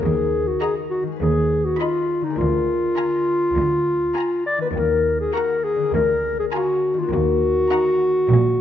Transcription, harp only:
Already playing: D#3 A#3 F#4 A#4
1.03 D#3
1.07 G#3
1.12 G#4
1.17 B4
2.21 D3
2.26 A#3
2.30 G#4
2.35 A#4
4.58 D#3
4.62 A#3
4.67 F#4
4.71 A#4
5.76 D3
5.80 A#3
5.84 G#4
5.89 A#4
6.94 D#3
6.99 A#3
7.03 F#4
7.07 A#4

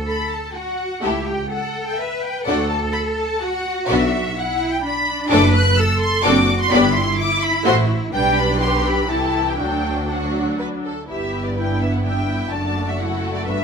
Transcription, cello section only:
Already playing: A4
0.56 F#4
1.04 G4
1.52 A4
1.99 B4
2.47 A4
3.42 F#4
4.37 E4
4.84 D4
5.31 B4
5.78 A4
6.25 F#4
6.72 E4
8.13 D4
8.61 G4
9.10 E4
9.60 D4
11.09 G2
12.53 F#2
13.48 G2

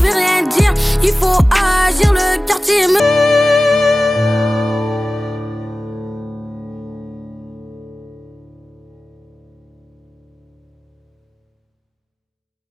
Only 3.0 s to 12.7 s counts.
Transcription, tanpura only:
Already playing: D2 A2 D3
3.28 D3
3.71 D2
4.16 A2

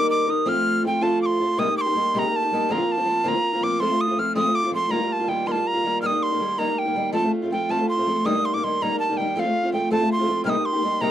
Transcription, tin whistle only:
0.10 D6
0.30 D#6
0.49 F6
0.87 G5
1.03 A5
1.22 C6 D6
1.59 D#6
1.77 C6 D6
2.15 C6
2.19 A#5
2.36 A5
2.72 A#5
2.92 A5
3.28 A#5
3.63 D6
3.80 C6
4.01 D#6
4.19 F6
4.36 D#6
4.55 D6
4.75 C6
4.91 A#5
5.12 A5
5.29 G5
5.47 C6
5.52 A5
5.67 A#5
6.02 F6
6.06 D#6
6.23 C6
6.59 A#5
6.79 G5
7.14 A5
7.52 G5
7.71 A5
7.89 C6
8.26 D#6
8.45 C6
8.54 D6
8.64 C6
8.82 A#5
9.00 A5
9.17 G5
9.35 G5
9.39 F5
9.73 G5
9.92 A5
10.12 C6
10.45 F6
10.49 D#6
10.65 C6
11.01 A#5

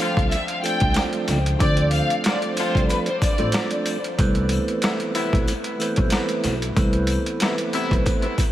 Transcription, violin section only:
0.00 F5
0.31 E5
0.49 F5
0.64 G5
1.60 D5
1.93 F5
2.27 D5
2.57 C5
2.89 B4
3.07 C5
3.21 D5

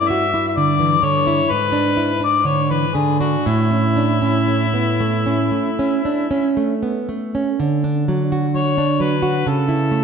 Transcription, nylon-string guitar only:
Already playing: G2 E4
0.10 F#4
0.34 E4
0.57 D3
0.80 E3
1.03 D3
1.27 E4
1.51 G#2
1.72 D4
1.97 E4
2.20 D4
2.45 D3
2.70 E3
2.95 D3
3.20 D4
3.46 A2
3.71 C#4
3.97 D4
4.22 C#4
4.48 A3
4.74 B3
5.00 A3
5.26 C#4
5.52 A3
5.79 C#4
6.05 D4
6.31 C#4
6.57 A3
6.83 B3
7.09 A3
7.35 C#4
7.60 D3
7.84 D4
8.08 F#3
8.32 F#4
8.54 F#3
8.78 D4
9.00 F#3
9.22 F#4
9.47 C#3
9.69 E4
9.91 A3

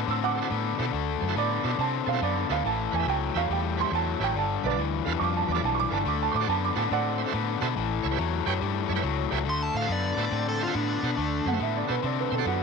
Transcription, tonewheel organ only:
0.35 A4 C5
0.42 E4 F#4 A4 C5
0.78 E4 F#4 A4 C5
1.21 A4 C5
1.28 E4 F#4 A4 C5
1.63 E4 F#4 A4 C5
2.06 A4 C5
2.13 E4 F#4 A4 C5
2.49 E4 F#4 A4 C5
2.92 B4 C#5
2.99 E4 G4 B4 E5
3.34 E4 G4 B4 E5
3.78 B4 C#5
3.84 E4 G4 B4 C#5
4.20 E4 G4 B4 C#5
4.63 B4 D5
4.70 F4 A4 B4 D5
5.05 F4 A4 B4 F5
5.47 B4 D5
5.55 F4 A4 B4 D5
5.90 F4 A4 B4 D5
6.32 C5 E5
6.40 F#4 A4 C5 D5
6.75 F#4 A4 C5 E5
7.18 C5 E5
7.26 F#4 A4 C5 E5
7.61 F#4 A4 C5 E5
8.03 C#5 E5
8.11 G4 B4 C#5 E5
8.46 G4 B4 C#5 G5
8.88 C#5 E5
8.96 G4 B4 C#5 E5
9.30 G4 B4 C#5 E5
9.74 C5 E5
9.81 F#4 A4 C5 E5
10.17 F#4 A4 C5 E5
10.59 C5 E5
10.67 F#4 A4 C5 E5
11.03 F#4 A4 C5 F#5
11.46 C5 E5
11.53 F#4 A4 C5 E5
11.87 F#4 A4 C5 E5
12.30 C5 E5
12.38 F#4 A4 C5 D5

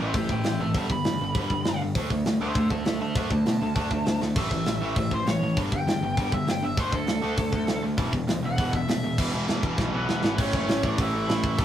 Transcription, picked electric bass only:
0.00 A1
0.14 A1
0.29 A1
0.45 A1
0.59 G#1
0.75 G1
0.90 G1
1.06 E2
1.21 G1
1.35 G1
1.50 G1
1.66 G1
1.95 D2
2.10 D2
2.26 D2
2.40 D2
2.55 D2
2.70 D2
2.86 D2
3.00 D2
3.15 D2
3.30 D2
3.46 B2
3.61 D2
3.75 D2
3.90 D2
4.05 D2
4.36 A1
4.50 A1
4.67 A1
4.81 A1
4.96 A1
5.11 A1
5.26 A1
5.41 A1
5.57 G1
5.72 G1
5.87 E2
6.01 G1
6.17 G1
6.32 G1
6.47 G1
6.77 D2
6.92 D2
7.07 D2
7.22 D2
7.38 D2
7.52 D2
7.68 D2
7.83 D2
7.98 E1
8.13 E1
8.28 D2
8.43 E1
8.59 E1
8.73 E1
8.88 E1
9.18 E1
9.34 E1
9.49 E1
9.63 E1
9.78 B1
9.93 B1
10.08 E1
10.23 G#1
10.38 A1
10.53 F#1
10.68 A1
10.84 A1
10.98 A1
11.13 A1
11.28 A1
11.59 A1

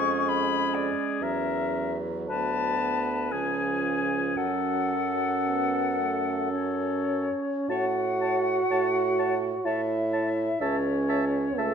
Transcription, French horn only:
Already playing: G#3
1.22 F#3
3.32 F3
4.38 F#3
5.47 B3
5.99 A3
6.52 C#4
7.70 F#4
9.66 E4
10.62 C#4
11.58 A3

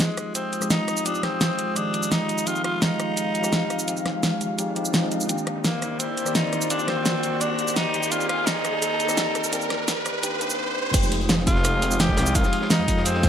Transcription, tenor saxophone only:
0.00 G#3
0.35 C4
0.70 D#4
1.06 D4
1.23 C4
1.76 D4
2.11 D#4
2.47 F4
2.64 F4
2.82 D#4
5.64 A#3
6.00 C4
6.35 D#4
6.70 D4
6.88 C4
7.41 D4
7.76 D#4
8.11 F4
8.29 F4
8.47 D#4
11.47 F4
12.00 G4
12.35 F4
12.70 D#4
13.06 C4

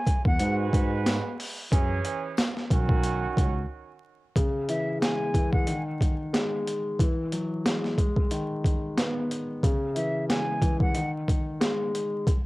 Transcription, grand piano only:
4.36 C#3
4.69 E3
5.01 G#3
5.34 E3
5.68 D#3
6.33 G#3
7.00 E3
7.32 F#3
7.65 G#3
7.98 G#3
8.31 D#3
8.97 B3
9.64 C#3
9.96 E3
10.29 G#3
10.61 E3
10.95 D#3
11.60 G#3

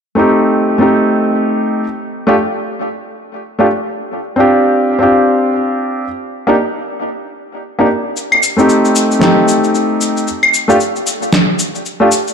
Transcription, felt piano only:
0.15 A3 C4 D#4 G4
0.78 A3 C4 D#4
0.82 G4
2.27 A3 D4 F4 G4
3.59 A3 D4 F4 G4
4.36 C4 D4 F4
4.40 G4
4.99 C4 D4 F4
5.03 G4
6.47 A#3 D4 D#4 G4
7.79 A#3 D4 D#4 G4
8.57 A3 C4 D#4 G4
9.19 A3 C4 D#4 G4
10.68 A3 D4 F4 G4
12.00 A3 D4 F4 G4

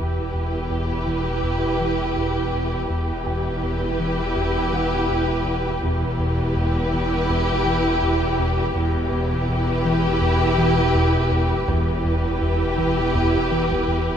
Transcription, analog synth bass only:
Already playing: E2
0.34 E2
0.70 E2
1.07 E3
1.43 E2
1.80 E3
2.17 E2
2.54 E2
2.90 E2
3.27 E2
3.63 E2
4.00 E3
4.36 E2
4.73 E3
5.09 E2
5.46 E2
5.83 E2
6.19 E2
6.56 E2
6.93 E3
7.29 E2
7.66 E3
8.03 E2
8.39 E2
8.76 E2
9.12 E2
9.48 E2
9.85 E3
10.21 E2
10.58 E3
10.95 E2
11.31 E2
11.68 E2
12.05 E2
12.42 E2
12.78 E3
13.15 E2
13.52 E3
13.88 E2

